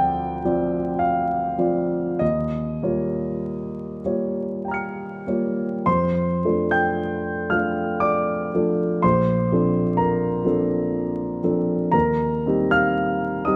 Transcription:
Already playing: D2 F3 C4 F4 D5 G5 A5
0.45 F3 C4 F4 D5
0.99 F5
1.58 F3 C4 F4 D5
2.19 D#2 D#5
2.83 G3 A#3 F4 C#5
4.04 G3 A#3 F4 C#5
4.65 G5 A#5
4.71 F6 C#7
5.27 G3 A#3 F4 C#5
5.86 F2 C5 C6
6.45 F3 A3 D4 A4
6.71 G5 G6
7.50 F3 A3 D4 A4 F5 F6
8.00 D5 D6
8.55 F3 A3 D4 A4
9.02 A#1 C5 C6
9.52 F3 C4 D4 A4
9.97 A#4 A#5
10.45 F3 C4 D4 A4
11.43 F3 C4 D4 A4
11.91 D#2 A#4 A#5
12.46 G3 C4 D#4 G4
12.71 F5 F6
13.45 G3 C4 D#4 G4 D#5 D#6

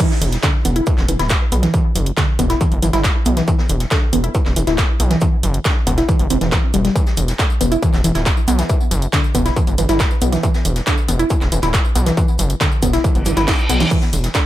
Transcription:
0.00 shaker
0.11 snare
0.22 E1, open hi-hat, shaker
0.32 snare, closed hi-hat
0.43 D3, kick, snare, clap, closed hi-hat, shaker
0.65 E1 B3, open hi-hat, shaker
0.76 E4, closed hi-hat
0.87 E3, kick, closed hi-hat, shaker
0.98 E1, snare, clap
1.08 E1 E3, open hi-hat, shaker
1.19 D1 E4, snare, closed hi-hat
1.29 kick, snare, clap, closed hi-hat, shaker
1.52 B1 B3, open hi-hat, shaker
1.63 E3, snare, closed hi-hat
1.74 E3, kick, closed hi-hat, shaker
1.95 F#1, open hi-hat, shaker
2.06 closed hi-hat
2.17 D3, kick, snare, clap, closed hi-hat, shaker
2.39 E1 B3, kick, open hi-hat, shaker
2.49 E4, snare, closed hi-hat
2.61 E3, kick, closed hi-hat, shaker
2.72 G1, open hi-hat
2.82 G1 E3, open hi-hat, shaker
2.93 G1 E4, snare, closed hi-hat
3.04 kick, snare, clap, closed hi-hat, shaker
3.25 B1 B3, open hi-hat, shaker
3.37 E3, snare, closed hi-hat
3.48 E3, kick, closed hi-hat, shaker
3.58 snare
3.69 E1, open hi-hat, shaker
3.80 snare, closed hi-hat
3.91 D3, kick, snare, clap, closed hi-hat, shaker
4.13 E1 B3, open hi-hat, shaker
4.24 E4, closed hi-hat
4.34 E3, kick, closed hi-hat, shaker
4.45 E1, snare, clap
4.56 E1 E3, open hi-hat, shaker
4.67 D1 E4, snare, closed hi-hat
4.78 kick, snare, clap, closed hi-hat, shaker
5.00 B1 B3, open hi-hat, shaker
5.10 E3, snare, closed hi-hat
5.21 E3, kick, closed hi-hat, shaker
5.43 F#1, open hi-hat, shaker
5.54 closed hi-hat
5.65 D3, kick, snare, clap, closed hi-hat, shaker
5.87 E1 B3, kick, open hi-hat, shaker
5.97 E4, snare, closed hi-hat
6.09 E3, kick, closed hi-hat, shaker
6.19 G1, open hi-hat
6.30 E1 C4, open hi-hat, shaker
6.41 E1 E3, snare, closed hi-hat
6.52 E3, kick, snare, clap, closed hi-hat, shaker
6.74 E1 G3, open hi-hat, shaker
6.85 G3, snare, closed hi-hat
6.95 E3, kick, closed hi-hat, tambourine, shaker
7.06 snare, tambourine
7.17 E1, open hi-hat, tambourine, shaker
7.28 snare, closed hi-hat, tambourine
7.39 D3, kick, snare, clap, closed hi-hat, tambourine, shaker
7.50 tambourine
7.61 E1 B3, open hi-hat, tambourine, shaker
7.72 E4, closed hi-hat, tambourine
7.82 E3, kick, closed hi-hat, tambourine, shaker
7.93 E1, snare, clap, tambourine
8.04 E1 E3, open hi-hat, tambourine, shaker
8.14 D1 E4, snare, closed hi-hat, tambourine
8.26 kick, snare, clap, closed hi-hat, tambourine, shaker
8.37 tambourine
8.47 B1 B3, open hi-hat, tambourine, shaker
8.59 E3, snare, closed hi-hat, tambourine
8.69 E3, kick, closed hi-hat, tambourine, shaker
8.80 tambourine
8.91 F#1, open hi-hat, tambourine, shaker
9.02 closed hi-hat, tambourine
9.13 D3, kick, snare, clap, closed hi-hat, tambourine, shaker
9.24 tambourine
9.34 E1 B3, kick, open hi-hat, tambourine, shaker
9.46 E4, snare, closed hi-hat, tambourine
9.56 E3, kick, closed hi-hat, tambourine, shaker
9.67 G1, open hi-hat, tambourine
9.78 G1 E3, open hi-hat, tambourine, shaker
9.88 G1 E4, snare, closed hi-hat, tambourine
10.00 kick, snare, clap, closed hi-hat, tambourine, shaker
10.11 tambourine
10.21 B1 B3, open hi-hat, tambourine, shaker
10.32 E3, snare, closed hi-hat, tambourine
10.43 E3, kick, closed hi-hat, tambourine, shaker
10.54 snare, tambourine
10.65 E1, open hi-hat, tambourine, shaker
10.76 snare, closed hi-hat, tambourine
10.87 D3, kick, snare, clap, closed hi-hat, tambourine, shaker
10.98 tambourine
11.08 E1 B3, open hi-hat, tambourine, shaker
11.19 E4, closed hi-hat, tambourine
11.30 E3, kick, closed hi-hat, tambourine, shaker
11.41 E1, snare, clap, tambourine
11.52 E1 E3, open hi-hat, tambourine, shaker
11.62 D1 E4, snare, closed hi-hat, tambourine
11.73 kick, snare, clap, closed hi-hat, tambourine, shaker
11.85 tambourine
11.95 B1 B3, open hi-hat, tambourine, shaker
12.06 E3, snare, closed hi-hat, tambourine
12.17 E3, kick, closed hi-hat, tambourine, shaker
12.28 tambourine
12.39 F#1, open hi-hat, tambourine, shaker
12.50 closed hi-hat, tambourine
12.60 D3, kick, snare, clap, closed hi-hat, tambourine, shaker
12.72 tambourine
12.82 E1 B3, kick, open hi-hat, tambourine, shaker
12.93 E4, snare, closed hi-hat, tambourine
13.04 E3, kick, closed hi-hat, tambourine, reverse cymbal, shaker
13.15 G1, open hi-hat, tambourine
13.25 G1 E3, open hi-hat, tambourine, shaker
13.36 G1 E4, snare, closed hi-hat, tambourine
13.48 kick, snare, clap, closed hi-hat, tambourine, shaker
13.59 tambourine
13.69 B1 B3, open hi-hat, tambourine, shaker
13.80 E3, snare, closed hi-hat, tambourine
13.91 E3, kick, closed hi-hat, crash, tambourine, shaker
14.01 snare, tambourine
14.13 E1, open hi-hat, tambourine, shaker
14.23 snare, closed hi-hat, tambourine
14.34 D3, kick, snare, clap, closed hi-hat, tambourine, shaker

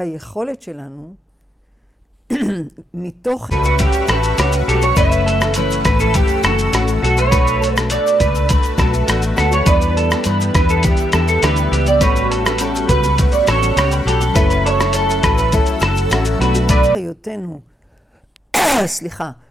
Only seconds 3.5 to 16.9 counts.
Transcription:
Already playing: A4 B4 E5 F#5 C#6
3.50 C#2 A2 G3 C#4 F#4 B4, kick, closed hi-hat, shaker
3.64 F#4, shaker
3.78 A2 G3 C#4 F#4 G4, kick, closed hi-hat, shaker
3.92 shaker
3.94 shaker
4.07 A1 A2 G3 C#4 A4 B4, cross-stick, closed hi-hat, shaker
4.12 F#4
4.23 shaker
4.37 C#2 A2 G3 C#4 F#4 G4, cross-stick, closed hi-hat, shaker
4.52 shaker
4.67 B1 A2 G3 C#4 F#4 G4 A4, closed hi-hat, shaker
4.81 G3 C#4 F#4 C#5, shaker
4.96 F#1 F#2 E3 A3 C#4 A4 B4 E5 E6, kick, closed hi-hat, shaker
5.11 shaker
5.26 A4, closed hi-hat, shaker
5.40 E3 A3 C#4, cross-stick, shaker
5.54 F#2 E3 A3 C#4 B4, closed hi-hat, shaker
5.70 shaker
5.72 shaker
5.84 A1 F#2 E3 A3 C#4 B4, kick, cross-stick, closed hi-hat, shaker
5.99 E3 A3 C#4 A4, shaker
6.13 F#2 E3 A3 C#4 G4, kick, closed hi-hat, shaker
6.27 shaker
6.29 shaker
6.43 F#1 F#2 E3 A3 C#4 F#4 A4, cross-stick, closed hi-hat, shaker
6.58 shaker
6.73 A1 F#2 E3 A3 C#4 F#4, cross-stick, closed hi-hat, shaker
6.87 shaker
7.01 B1 B2 A3 D4 F#4 A4 B4 A5, closed hi-hat, shaker
7.16 A3 D4 F#4 C#5, shaker
7.31 B2 A3 D4 F#4 B4, kick, closed hi-hat, shaker
7.47 shaker
7.61 A4, closed hi-hat, shaker
7.64 shaker
7.73 D4 F#4 B4, shaker
7.78 A3, cross-stick, shaker
7.89 B2 A3 D4 F#4 D5, closed hi-hat, shaker
8.06 shaker
8.19 C#2 B2 A3 D4 F#4 B4, kick, closed hi-hat, shaker
8.35 shaker
8.48 B2 A3 D4 F#4 B4, kick, closed hi-hat, shaker
8.63 shaker
8.65 shaker
8.77 B1 B2 A3 D4 F#4 A4, kick, cross-stick, closed hi-hat, shaker
8.91 A3 D4 F#4, shaker
9.07 A1 B2 A3 D4 F#4, cross-stick, closed hi-hat, shaker
9.22 shaker
9.36 D2 B2 A3 D4 F#4, cross-stick, closed hi-hat, shaker
9.39 F#4 A4, shaker
9.51 A3 D4 F#4 C#5, shaker
9.64 E2 E3 G3 B3 D4 E4 G4 B4 E5, kick, closed hi-hat, shaker
9.68 B4 D5
9.81 shaker
9.97 A4, closed hi-hat, shaker
10.10 B3 D4 G4, cross-stick, shaker
10.24 G2 E3 B3 D4 G4 B4, closed hi-hat, shaker
10.40 shaker
10.54 E2 E3 B3 D4 G4 B4, kick, cross-stick, closed hi-hat, shaker
10.69 A4, shaker
10.83 E3 B3 D4 G4, kick, closed hi-hat, shaker
10.97 shaker
11.00 shaker
11.12 E2 E3 B3 D4 G4 A4, cross-stick, closed hi-hat, shaker
11.28 A4, shaker
11.42 D2 E3 B3 D4 G4 B4, cross-stick, closed hi-hat, shaker
11.56 shaker
11.71 C#2 E3 B3 D4 G4, closed hi-hat, shaker
11.86 B3 D4 G4 D5, shaker
11.99 A1 A2 G3 B3 C#4 F#4 B4 C#5 F#5 B5 C#6, kick, closed hi-hat, shaker
12.03 F#4 A4
12.16 shaker
12.31 A4, closed hi-hat, shaker
12.44 G3 C#4 F#4 B4, cross-stick, shaker
12.58 A2 G3 C#4 F#4 A4, closed hi-hat, shaker
12.75 shaker
12.88 C#2 A2 G3 C#4 F#4 B4, kick, closed hi-hat, shaker
13.03 G3 C#4 F#4, shaker
13.18 A2 G3 C#4 F#4, kick, closed hi-hat, shaker
13.32 D5, shaker
13.34 shaker
13.46 A1 A2 G3 C#4 F#4 A4 C#5, cross-stick, closed hi-hat, shaker
13.60 G3 C#4 F#4, shaker
13.76 C#2 A2 G3 C#4 F#4 G4, cross-stick, closed hi-hat, shaker
13.91 B4, shaker
14.05 B1 A2 G3 C#4 F#4 G4 A4, closed hi-hat, shaker
14.20 G3 C#4 F#4, shaker
14.33 F#1 F#3 A3 C#4 E4 A4 B4 E6, kick, closed hi-hat, shaker
14.38 A4
14.50 B4, shaker
14.66 A4 C#5, closed hi-hat, shaker
14.77 C#4 E4 A4, cross-stick, shaker
14.92 F#3 C#4 E4 A4, closed hi-hat, shaker
15.09 shaker
15.21 A1 F#3 C#4 E4 A4 B4, kick, cross-stick, closed hi-hat, shaker
15.38 B4, shaker
15.51 F#3 C#4 E4 A4, kick, closed hi-hat, shaker
15.66 shaker
15.80 F#1 F#3 C#4 A4, closed hi-hat, shaker
15.82 E4 A4, cross-stick, shaker
15.95 shaker
15.97 shaker
16.10 A1 F#3 C#4 F#4, closed hi-hat, shaker
16.11 E4 A4, cross-stick, shaker
16.25 shaker
16.38 B1 B2 F#3 A3 B3 D4 F#4 B4 A5, closed hi-hat, shaker
16.42 F#4 A4
16.54 A3 D4 F#4, shaker
16.68 B2 A3 D4 F#4 B4 D5, kick, closed hi-hat, shaker
16.83 shaker

